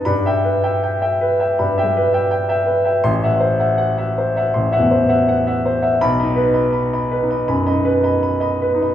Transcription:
<<
  \new Staff \with { instrumentName = "Grand piano" } { \time 4/4 \key e \minor \tempo 4 = 81 << { b''8 r2. r8 | c'''8 r2. r8 | b''8 r2. r8 | } \\ { r16 <e'' g''>16 b'16 <e'' g''>16 g''16 <e'' g''>16 b'16 <e'' g''>16 b''16 <e'' g''>16 b'16 <e'' g''>16 g''16 <e'' g''>16 b'16 <e'' g''>16 | r16 <e'' fis''>16 c''16 <e'' fis''>16 fis''16 <e'' fis''>16 c''16 <e'' fis''>16 c'''16 <e'' fis''>16 c''16 <e'' fis''>16 fis''16 <e'' fis''>16 c''16 <e'' fis''>16 | r16 <dis'' b''>16 b'16 <dis'' b''>16 b''16 <dis'' b''>16 b'16 <dis'' b''>16 b''16 <dis'' b''>16 b'16 <dis'' b''>16 b''16 <dis'' b''>16 b'16 <dis'' b''>16 | } >> }
  \new Staff \with { instrumentName = "Grand piano" } { \clef bass \time 4/4 \key e \minor g,2 \tuplet 3/2 { g,8 g4 } r4 | a,,2 \tuplet 3/2 { a,,8 e,4 } r4 | \tuplet 3/2 { b,,8 dis'4 r4 dis'8 fis,8 dis'4 r4 dis'8 } | }
>>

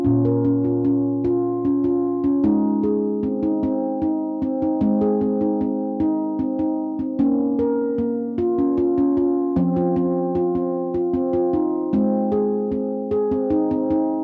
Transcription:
<<
  \new Staff \with { instrumentName = "Handpan" } { \time 6/8 \key bes \minor \tempo 4. = 51 des'16 bes'16 des'16 f'16 des'8 f'8 des'16 f'8 des'16 | ees'8 aes'8 c'16 ees'16 c'8 ees'8 c'16 ees'16 | c'16 aes'16 c'16 ees'16 c'8 ees'8 c'16 ees'8 c'16 | des'8 bes'8 bes8 f'16 des'16 f'16 des'16 f'8 |
c'16 f'16 c'8 f'16 c'8 f'16 c'16 f'16 ees'8 | c'8 aes'8 c'8 aes'16 c'16 ees'16 c'16 ees'8 | }
  \new Staff \with { instrumentName = "Handpan" } { \clef bass \time 6/8 \key bes \minor bes,2. | aes2. | aes2. | bes2. |
f2. | aes2. | }
>>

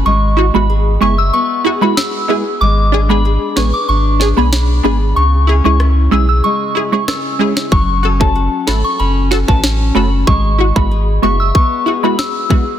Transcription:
<<
  \new Staff \with { instrumentName = "Synth bell" } { \time 4/4 \key e \mixolydian \tempo 4 = 94 cis'''8 r16 b''16 r8 cis'''16 e'''16 cis'''16 r8 b''16 e'''8. r16 | d'''8 r16 b''16 r8 cis'''16 d'''16 cis'''16 r8 b''16 r8 b''16 r16 | cis'''8 r16 cis'''16 r8 e'''16 e'''16 cis'''16 r8 cis'''16 e'''8. r16 | cis'''8 r16 a''16 r8 b''16 cis'''16 b''16 r8 a''16 r8 b''16 r16 |
cis'''8 r16 b''16 r8 cis'''16 e'''16 cis'''16 r8 b''16 e'''8. r16 | }
  \new Staff \with { instrumentName = "Nylon-string guitar" } { \time 4/4 \key e \mixolydian gis8 fis'8 gis'8 e''8 b8 gis'8 fis'8 gis'8 | gis8 d'8 gis'8 b'8 d'8 gis'8 d'8 gis'8 | cis8 cis'8 e'8 gis'8 gis8 e'8 cis'8 e'8 | fis8 cis'8 fis'8 a'8 cis'8 fis'8 cis'8 fis'8 |
gis8 fis'8 gis'8 e''8 b8 gis'8 fis'8 gis'8 | }
  \new Staff \with { instrumentName = "Synth stab" } { \time 4/4 \key e \mixolydian r8 <e' fis'>16 <gis b e' fis'>16 r8 <gis b e' gis'>16 r8. <e' fis'>16 <gis b e' fis'>16 r8 <gis b e' gis'>16 r16 | r8 <d' gis'>16 <gis b d' gis'>16 r8 <gis b d' gis'>16 r8. <d' gis'>16 <gis b d' gis'>16 r8 <gis b d' gis'>16 r16 | r8 <e' gis'>16 <gis cis' e' gis'>16 r8 <gis cis' e' gis'>16 r8. <e' gis'>16 <gis cis' e' gis'>16 r8 <gis cis' e' gis'>16 r16 | r8 <fis' a'>16 <a cis' fis' a'>16 r8 <a cis' fis' a'>16 r8. <fis' a'>16 <a cis' fis' b'>16 r8 <a cis' fis' a'>16 r16 |
r8 <e' fis'>16 <gis b e' fis'>16 r8 <gis b e' fis'>16 r8. <e' fis'>16 <gis b e' fis'>16 r8 <gis b e' fis'>16 r16 | }
  \new Staff \with { instrumentName = "Sub bass" } { \clef bass \time 4/4 \key e \mixolydian gis,,8. gis,,8. fis,,8 r2 | gis,,4~ gis,,16 r16 a,,16 r16 gis,,8. b,,8. gis,,8 | cis,8. cis,8. b,,8 r2 | fis,,4~ fis,,16 r16 gis,,16 r16 fis,,8. a,,8. fis,,8 |
gis,,8. gis,,8. fis,,8 r2 | }
  \new DrumStaff \with { instrumentName = "Drums" } \drummode { \time 4/4 r4 r4 r4 sn4 | r4 r8 sn8 r8 sn8 sn4 | r4 ss4 r4 <ss sn>8. sn16 | bd8. bd16 r8 sn8 r8 sn16 bd16 sn4 |
bd8. bd16 r4 bd4 sn8 bd8 | }
>>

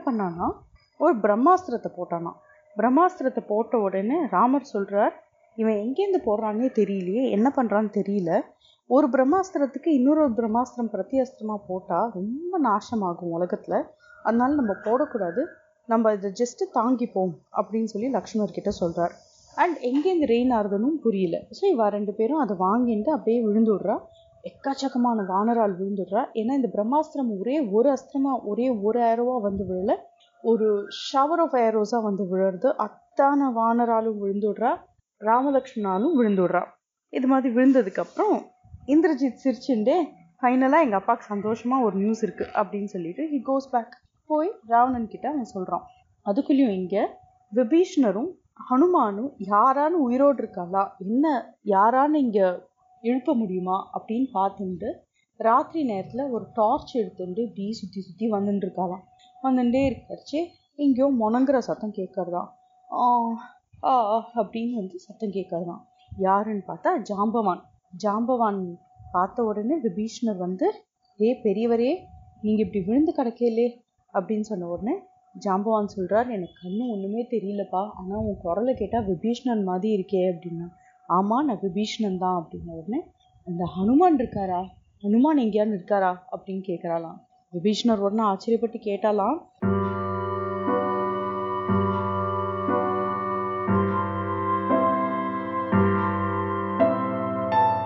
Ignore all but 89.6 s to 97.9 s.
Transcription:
<<
  \new Staff \with { instrumentName = "Flute section" } { \time 6/8 \key g \major \tempo 4. = 58 b''2.~ | b''2. | c'''2.~ | c'''2~ c'''8 r8 | }
  \new Staff \with { instrumentName = "Cor anglais" } { \time 6/8 \key g \major d''2.~ | d''2. | c''2.~ | c''2~ c''8 r8 | }
  \new Staff \with { instrumentName = "Clarinet" } { \time 6/8 \key g \major fis'2.~ | fis'2. | e'2.~ | e'2~ e'8 r8 | }
  \new Staff \with { instrumentName = "Grand piano" } { \time 6/8 \key g \major << { r2. | r2. | r2. | r4. e''4 a''8 | } \\ { g,4. <d' fis' b'>4. | g,4. <d' fis' b'>4. | g,4. <c' e' c''>4. | g,4. <c' e' c''>4. | } >> }
>>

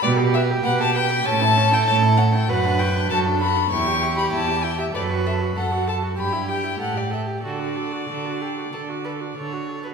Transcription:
<<
  \new Staff \with { instrumentName = "Violin" } { \time 4/4 \key d \major \tempo 4 = 98 d''8 e''8 fis''16 a''16 g''8 a''8. g''16 a''8 fis''16 g''16 | fis''8 g''8 a''8 b''8 cis'''8. b''16 a''8 g''16 e''16 | d''8 e''8 fis''8 a''8 b''8 g''8 fis''16 d''16 e''8 | d''2. r4 | }
  \new Staff \with { instrumentName = "Violin" } { \time 4/4 \key d \major g'2 a'2 | b'4 a'4 g'2 | b'4 a'4 g'2 | fis'4 fis'8 g'8 a'8 b'8 cis''8. b'16 | }
  \new Staff \with { instrumentName = "Viola" } { \time 4/4 \key d \major b'16 g'16 b'16 g'16 b'16 g'16 b'16 g'16 cis'16 e'16 cis'16 e'16 cis'16 e'16 cis'16 e'16 | fis'16 d'16 fis'16 d'16 fis'16 d'16 fis'16 d'16 e'16 g'16 e'16 g'16 e'16 g'16 e'16 g'16 | a'16 fis'16 a'16 fis'16 a'16 fis'16 a'16 fis'16 g'16 e'16 g'16 e'16 a'16 g'16 a'16 g'16 | a'16 fis'16 a'16 fis'16 a'16 fis'16 a'16 fis'16 a'16 fis'16 a'16 fis'16 a'16 fis'16 a'16 fis'16 | }
  \new Staff \with { instrumentName = "Cello" } { \clef bass \time 4/4 \key d \major b,4 b,4 a,4 a,4 | fis,4 fis,4 e,4 e,4 | fis,4 fis,4 g,4 a,4 | d4 d4 d4 d4 | }
>>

